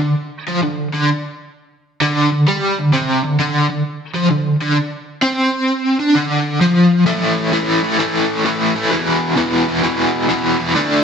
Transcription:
overdriven electric guitar
0.02 D3
0.48 F3
0.63 D3
0.94 D3
2.02 D3
2.32 D3
2.48 G3
2.79 D3
2.93 C3
3.24 D3
3.39 D3
3.70 D3
4.15 F3
4.31 D3
4.61 D3
5.22 C4
6.00 D4
6.15 D3
6.61 F3
7.06 A2 E3 A3
7.52 A2 E3 A3
7.83 A2 E3 A3
7.98 A2 E3 A3
8.45 A2 E3 A3
8.75 A2 E3 A3
8.91 E2 B2 E3
9.36 E2 B2 E3
9.68 E2 B2 E3
9.83 E2 B2 E3
10.29 E2 B2 E3
10.60 E2 B2 E3
10.75 D3 A3 D4

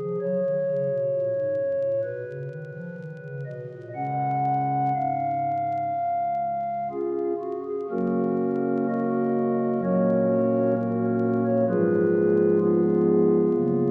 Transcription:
pipe organ
Already playing: G#4
0.00 F3
0.21 F#3 C#5
0.44 D#3
0.67 C#3
0.89 B2
1.12 A#2
1.35 G#2
1.58 F#2
1.80 A#2
2.03 B2 B4
2.26 C#3
2.49 D#3
2.74 F3
2.98 D#3
3.22 C#3
3.46 B2 D#5
3.71 A#2
3.95 C#2 C#3 C#4 F#5
4.94 G#1 G#2 F5
5.93 C#1 C#2
6.91 C#4 F4 G#4
7.41 F#4
7.65 G#4
7.90 F#1 F#2 F#3 A#3 C#4 F#4 A#4
8.89 F#4 A#4 D#5
9.83 A#1 A#2 F#3 A#3 C#4 F#4 A#4 C#5
10.76 C#4 F#4 A#4
11.45 C#5
11.69 G#1 G#2 F3 G#3 F4 G#4 B4
12.61 B3 F4 G#4
13.53 F#1 F#2 C#3 F#3 A#3

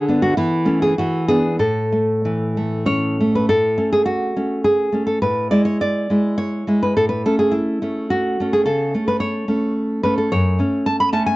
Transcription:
nylon-string guitar
Already playing: D3
0.09 B3 D4
0.22 F#4
0.37 E3 E4
0.65 A3 C#4
0.82 G#4
0.98 E3 F#4
1.28 B3 D4 G#4
1.59 A2 A4
1.92 A3
2.25 E3
2.57 A3
2.86 C#4 C#5
3.21 A3
3.35 B4
3.49 A2 A4
3.78 A3 C#4
3.93 G#4
4.06 F#4
4.36 A3 C#4
4.64 G#4
4.92 A3 C#4
5.07 A4
5.22 A2 B4
5.51 G#3 E4 D5
5.65 C#5
5.81 D5
6.10 G#3 E4
6.38 C#5
6.67 G#3 E4
6.83 B4
6.96 A2 A4
7.09 B4
7.26 A3 C#4 A4
7.39 G#4
7.51 E4
7.82 A3 C#4
8.10 F#4
8.40 A3 C#4
8.53 G#4
8.66 C#3 A4
8.94 A3 C#4
9.08 B4
9.20 C#5
9.48 A3 C#4
10.03 A3 C#4 B4
10.18 A4
10.32 F#2 C#5
10.59 A3 C#4
10.86 A5
11.00 B5
11.13 A3 C#4 A5
11.26 G#5

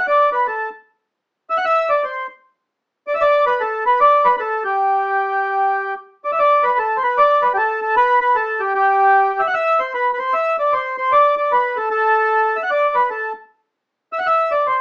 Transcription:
accordion
0.07 D5
0.32 B4
0.47 A4
1.50 E5
1.57 F#5
1.65 E5
1.89 D5
2.04 C5
3.07 D5
3.15 E5
3.21 D5
3.46 B4
3.61 A4
3.86 B4
4.01 D5
4.25 B4
4.37 A4 B4
4.64 G4
6.25 D5
6.32 E5
6.39 D5
6.63 B4
6.78 A4
6.97 C5
7.03 B4
7.18 D5
7.42 B4
7.54 G4 A4
7.82 A4
7.96 B4
8.21 B4
8.35 A4
8.60 G4
8.75 G4
9.39 E5
9.47 F#5
9.54 E5
9.79 C5
9.94 B4
10.13 B4
10.19 C5
10.34 E5
10.59 D5
10.73 C5
10.98 C5
11.12 D5
11.38 D5
11.52 B4
11.76 A4
11.91 A4
12.56 E5
12.63 F#5
12.71 D5
12.95 B4
13.10 A4
14.13 E5
14.19 F#5
14.27 E5
14.51 D5
14.67 C5

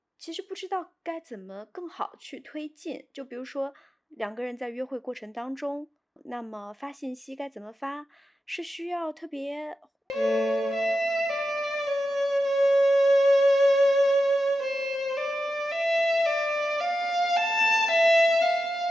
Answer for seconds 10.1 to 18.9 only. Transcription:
violin
10.15 A3 C#5
10.74 E5
11.30 D5
11.87 C#5
12.44 C#5
14.62 C5
15.17 D5
15.71 E5
16.26 D5
16.80 F5
17.36 A5
17.88 E5
18.42 F5

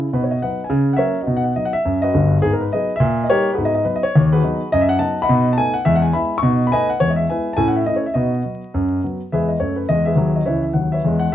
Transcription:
grand piano
0.13 B2 D#4 B4
0.23 C#5
0.31 D#5
0.42 F#3 B3 D#4 B4 D#5 F#5
0.64 G#5
0.70 C#3
0.93 E5 F#5
0.98 F#3 A#3 C#4 A#4 C#5
1.22 F#4 D#5
1.27 B2 D#4
1.37 F#5
1.44 F#5
1.56 F#3 B3 D#4 D#5
1.65 F#5
1.73 E5
1.85 F#2
2.02 F#4 B4 D#5
2.14 G1 G2
2.42 G#2 B3 G#4
2.53 A#4
2.61 B4
2.73 F#3 B3 D#4 G#4 B4 D#5
2.96 E5
3.00 A#2
3.24 D#5
3.30 G3 A#3 D#4 G4 A#4 C#5
3.53 F#4 G#4 B4
3.58 G#2 B3
3.65 D#5
3.75 D#5
3.85 F#3 B3 D#4 B4
3.96 D#5
4.03 C#5
4.16 D#2
4.33 F#4 G#4 B4
4.44 F#3 B3 D#4
4.72 F#2 D#5
4.81 E5
4.89 F#5
4.99 F#3 B3 D#4 D#5 F#5 A5
5.22 D#5 F#5 B5
5.29 B2 D#4
5.53 A5
5.58 A3 B3 D#4 G#5
5.74 F#5
5.85 E2 G#3 E5
5.96 F#5
6.02 G#5
6.13 G#3 B3 E4 E5 G#5 B5
6.38 C#6
6.43 B2 D#4
6.67 B5
6.72 A3 B3 D#4 B4 D#5 G#5
6.89 F#5
7.00 E2 G#3 C#5
7.10 D#5
7.16 E5
7.29 G#3 B3 E4 B4 E5 G#5
7.53 G#5 A5
7.57 A2 C#4
7.68 F#5
7.76 E5
7.86 A3 C#4 E4 D#5
7.96 C#5
8.06 E5
8.14 B2 D#4 F#4 B4 D#5
8.44 F#3
8.74 F#2
9.04 F#3 B3
9.32 E2 G#3 G#4 B4 E5
9.48 D#5
9.60 F#2 A3 C#5
9.76 B4
9.89 E2 G#3 D#5
10.05 G#4 B4 E5
10.16 D#2 F#3
10.36 D#5
10.45 C#2 E3 B4 C#5 E5
10.62 E5
10.73 D#2 F#3 F#5
10.92 B4 C#5 E5
11.04 E2 G#3
11.19 F#5

